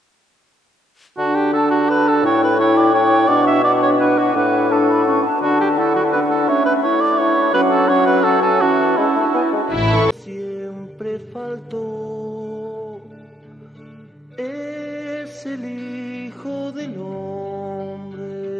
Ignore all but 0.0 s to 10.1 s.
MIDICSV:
0, 0, Header, 1, 9, 480
1, 0, Start_track
1, 0, Key_signature, 2, "major"
1, 0, Tempo, 362100
1, 1556, Time_signature, 3, 2, 24, 8
1, 2508, Tempo, 352734
1, 11148, Tempo, 368324
1, 13580, End_track
2, 0, Start_track
2, 0, Title_t, "Violin section"
2, 0, Program_c, 0, 48
2, 13312, Note_on_c, 0, 85, 32
2, 13580, Note_off_c, 0, 85, 0
2, 13580, End_track
3, 0, Start_track
3, 0, Title_t, "Flute"
3, 0, Program_c, 1, 73
3, 1562, Note_on_c, 1, 81, 32
3, 2006, Note_off_c, 1, 81, 0
3, 2035, Note_on_c, 1, 81, 33
3, 2968, Note_off_c, 1, 81, 0
3, 2991, Note_on_c, 1, 79, 40
3, 3454, Note_off_c, 1, 79, 0
3, 3461, Note_on_c, 1, 79, 39
3, 3914, Note_off_c, 1, 79, 0
3, 3922, Note_on_c, 1, 79, 42
3, 4404, Note_on_c, 1, 78, 47
3, 4424, Note_off_c, 1, 79, 0
3, 4880, Note_off_c, 1, 78, 0
3, 4888, Note_on_c, 1, 78, 39
3, 5352, Note_off_c, 1, 78, 0
3, 5360, Note_on_c, 1, 78, 35
3, 5839, Note_off_c, 1, 78, 0
3, 5855, Note_on_c, 1, 78, 34
3, 6328, Note_off_c, 1, 78, 0
3, 6337, Note_on_c, 1, 81, 37
3, 6418, Note_off_c, 1, 81, 0
3, 6585, Note_on_c, 1, 83, 38
3, 6814, Note_off_c, 1, 83, 0
3, 6823, Note_on_c, 1, 85, 39
3, 7066, Note_off_c, 1, 85, 0
3, 7076, Note_on_c, 1, 81, 31
3, 7311, Note_off_c, 1, 81, 0
3, 7319, Note_on_c, 1, 81, 33
3, 7799, Note_on_c, 1, 78, 33
3, 7819, Note_off_c, 1, 81, 0
3, 8281, Note_off_c, 1, 78, 0
3, 8288, Note_on_c, 1, 78, 32
3, 8765, Note_on_c, 1, 76, 37
3, 8785, Note_off_c, 1, 78, 0
3, 9355, Note_off_c, 1, 76, 0
3, 9721, Note_on_c, 1, 76, 38
3, 10161, Note_off_c, 1, 76, 0
3, 10169, Note_on_c, 1, 78, 48
3, 10620, Note_off_c, 1, 78, 0
3, 10667, Note_on_c, 1, 78, 50
3, 11131, Note_off_c, 1, 78, 0
3, 11139, Note_on_c, 1, 78, 40
3, 11388, Note_on_c, 1, 80, 36
3, 11408, Note_off_c, 1, 78, 0
3, 11627, Note_on_c, 1, 81, 33
3, 11646, Note_off_c, 1, 80, 0
3, 12104, Note_off_c, 1, 81, 0
3, 12119, Note_on_c, 1, 81, 34
3, 12586, Note_off_c, 1, 81, 0
3, 12594, Note_on_c, 1, 80, 27
3, 12673, Note_off_c, 1, 80, 0
3, 13580, End_track
4, 0, Start_track
4, 0, Title_t, "Cor anglais"
4, 0, Program_c, 2, 69
4, 1559, Note_on_c, 2, 66, 47
4, 1792, Note_on_c, 2, 67, 47
4, 1812, Note_off_c, 2, 66, 0
4, 2026, Note_off_c, 2, 67, 0
4, 2034, Note_on_c, 2, 69, 51
4, 2257, Note_off_c, 2, 69, 0
4, 2265, Note_on_c, 2, 66, 51
4, 2512, Note_on_c, 2, 71, 61
4, 2532, Note_off_c, 2, 66, 0
4, 2767, Note_on_c, 2, 69, 50
4, 2787, Note_off_c, 2, 71, 0
4, 2993, Note_off_c, 2, 69, 0
4, 3001, Note_on_c, 2, 73, 66
4, 3228, Note_off_c, 2, 73, 0
4, 3247, Note_on_c, 2, 71, 60
4, 3467, Note_off_c, 2, 71, 0
4, 3477, Note_on_c, 2, 73, 64
4, 3706, Note_on_c, 2, 74, 59
4, 3727, Note_off_c, 2, 73, 0
4, 3935, Note_off_c, 2, 74, 0
4, 3941, Note_on_c, 2, 73, 66
4, 4400, Note_on_c, 2, 74, 75
4, 4421, Note_off_c, 2, 73, 0
4, 4641, Note_off_c, 2, 74, 0
4, 4653, Note_on_c, 2, 76, 62
4, 4877, Note_off_c, 2, 76, 0
4, 4885, Note_on_c, 2, 74, 59
4, 4991, Note_off_c, 2, 74, 0
4, 5136, Note_on_c, 2, 73, 52
4, 5242, Note_off_c, 2, 73, 0
4, 5374, Note_on_c, 2, 71, 54
4, 5625, Note_on_c, 2, 66, 48
4, 5646, Note_off_c, 2, 71, 0
4, 5859, Note_off_c, 2, 66, 0
4, 5870, Note_on_c, 2, 71, 52
4, 6355, Note_on_c, 2, 69, 40
4, 6376, Note_off_c, 2, 71, 0
4, 7082, Note_off_c, 2, 69, 0
4, 7312, Note_on_c, 2, 66, 54
4, 7541, Note_off_c, 2, 66, 0
4, 7564, Note_on_c, 2, 67, 43
4, 7672, Note_off_c, 2, 67, 0
4, 7803, Note_on_c, 2, 69, 45
4, 8029, Note_off_c, 2, 69, 0
4, 8037, Note_on_c, 2, 66, 40
4, 8147, Note_off_c, 2, 66, 0
4, 8262, Note_on_c, 2, 71, 55
4, 8375, Note_off_c, 2, 71, 0
4, 8510, Note_on_c, 2, 69, 49
4, 8756, Note_on_c, 2, 73, 60
4, 8776, Note_off_c, 2, 69, 0
4, 8977, Note_off_c, 2, 73, 0
4, 8986, Note_on_c, 2, 71, 53
4, 9097, Note_off_c, 2, 71, 0
4, 9230, Note_on_c, 2, 73, 63
4, 9471, Note_on_c, 2, 74, 58
4, 9491, Note_off_c, 2, 73, 0
4, 9716, Note_on_c, 2, 73, 67
4, 9736, Note_off_c, 2, 74, 0
4, 10183, Note_off_c, 2, 73, 0
4, 10191, Note_on_c, 2, 71, 76
4, 10297, Note_off_c, 2, 71, 0
4, 10420, Note_on_c, 2, 69, 59
4, 10663, Note_on_c, 2, 73, 68
4, 10684, Note_off_c, 2, 69, 0
4, 10890, Note_off_c, 2, 73, 0
4, 10898, Note_on_c, 2, 71, 65
4, 11139, Note_on_c, 2, 69, 69
4, 11159, Note_off_c, 2, 71, 0
4, 11373, Note_off_c, 2, 69, 0
4, 11381, Note_on_c, 2, 69, 61
4, 11628, Note_on_c, 2, 66, 56
4, 11648, Note_off_c, 2, 69, 0
4, 12100, Note_on_c, 2, 64, 41
4, 12119, Note_off_c, 2, 66, 0
4, 12830, Note_off_c, 2, 64, 0
4, 13580, End_track
5, 0, Start_track
5, 0, Title_t, "Violin section"
5, 0, Program_c, 3, 48
5, 13080, Note_on_c, 3, 64, 50
5, 13518, Note_off_c, 3, 64, 0
5, 13580, End_track
6, 0, Start_track
6, 0, Title_t, "Clarinet"
6, 0, Program_c, 4, 71
6, 1564, Note_on_c, 4, 62, 35
6, 2007, Note_off_c, 4, 62, 0
6, 2034, Note_on_c, 4, 62, 37
6, 2993, Note_on_c, 4, 64, 40
6, 3014, Note_off_c, 4, 62, 0
6, 3447, Note_off_c, 4, 64, 0
6, 3455, Note_on_c, 4, 64, 45
6, 3907, Note_off_c, 4, 64, 0
6, 3915, Note_on_c, 4, 64, 40
6, 4386, Note_off_c, 4, 64, 0
6, 4394, Note_on_c, 4, 62, 46
6, 4855, Note_off_c, 4, 62, 0
6, 4863, Note_on_c, 4, 62, 39
6, 5340, Note_off_c, 4, 62, 0
6, 5348, Note_on_c, 4, 62, 38
6, 5833, Note_off_c, 4, 62, 0
6, 5849, Note_on_c, 4, 62, 35
6, 6329, Note_off_c, 4, 62, 0
6, 6335, Note_on_c, 4, 62, 31
6, 6809, Note_off_c, 4, 62, 0
6, 6817, Note_on_c, 4, 61, 32
6, 7063, Note_off_c, 4, 61, 0
6, 7320, Note_on_c, 4, 62, 33
6, 7802, Note_on_c, 4, 64, 30
6, 7823, Note_off_c, 4, 62, 0
6, 8283, Note_off_c, 4, 64, 0
6, 8296, Note_on_c, 4, 62, 34
6, 8765, Note_on_c, 4, 61, 35
6, 8786, Note_off_c, 4, 62, 0
6, 9255, Note_on_c, 4, 64, 36
6, 9275, Note_off_c, 4, 61, 0
6, 9721, Note_off_c, 4, 64, 0
6, 9729, Note_on_c, 4, 64, 40
6, 10185, Note_off_c, 4, 64, 0
6, 10207, Note_on_c, 4, 61, 42
6, 10640, Note_off_c, 4, 61, 0
6, 10674, Note_on_c, 4, 61, 49
6, 11143, Note_off_c, 4, 61, 0
6, 11164, Note_on_c, 4, 61, 44
6, 11618, Note_off_c, 4, 61, 0
6, 11625, Note_on_c, 4, 61, 36
6, 12094, Note_off_c, 4, 61, 0
6, 12107, Note_on_c, 4, 61, 33
6, 12352, Note_on_c, 4, 62, 30
6, 12372, Note_off_c, 4, 61, 0
6, 12600, Note_on_c, 4, 64, 30
6, 12620, Note_off_c, 4, 62, 0
6, 12838, Note_off_c, 4, 64, 0
6, 13580, End_track
7, 0, Start_track
7, 0, Title_t, "Viola section"
7, 0, Program_c, 5, 48
7, 13316, Note_on_c, 5, 52, 32
7, 13318, Note_on_c, 5, 69, 30
7, 13580, Note_off_c, 5, 52, 0
7, 13580, Note_off_c, 5, 69, 0
7, 13580, End_track
8, 0, Start_track
8, 0, Title_t, "Bassoon"
8, 0, Program_c, 6, 70
8, 1566, Note_on_c, 6, 50, 34
8, 2980, Note_on_c, 6, 45, 43
8, 3000, Note_off_c, 6, 50, 0
8, 4387, Note_off_c, 6, 45, 0
8, 4395, Note_on_c, 6, 47, 44
8, 5816, Note_off_c, 6, 47, 0
8, 5857, Note_on_c, 6, 45, 34
8, 7053, Note_off_c, 6, 45, 0
8, 7315, Note_on_c, 6, 50, 34
8, 8707, Note_off_c, 6, 50, 0
8, 8775, Note_on_c, 6, 57, 35
8, 10165, Note_off_c, 6, 57, 0
8, 10186, Note_on_c, 6, 54, 49
8, 11635, Note_on_c, 6, 52, 37
8, 11654, Note_off_c, 6, 54, 0
8, 12060, Note_off_c, 6, 52, 0
8, 12109, Note_on_c, 6, 56, 40
8, 12216, Note_off_c, 6, 56, 0
8, 12344, Note_on_c, 6, 57, 27
8, 12454, Note_off_c, 6, 57, 0
8, 12581, Note_on_c, 6, 59, 36
8, 12693, Note_off_c, 6, 59, 0
8, 12830, Note_on_c, 6, 56, 29
8, 12939, Note_off_c, 6, 56, 0
8, 13580, End_track
9, 0, Start_track
9, 0, Title_t, "Double bass section"
9, 0, Program_c, 7, 48
9, 13074, Note_on_c, 7, 33, 42
9, 13493, Note_off_c, 7, 33, 0
9, 13580, End_track
0, 0, End_of_file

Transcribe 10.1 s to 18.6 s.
siempre faltó. Es el Hijo del Hombre,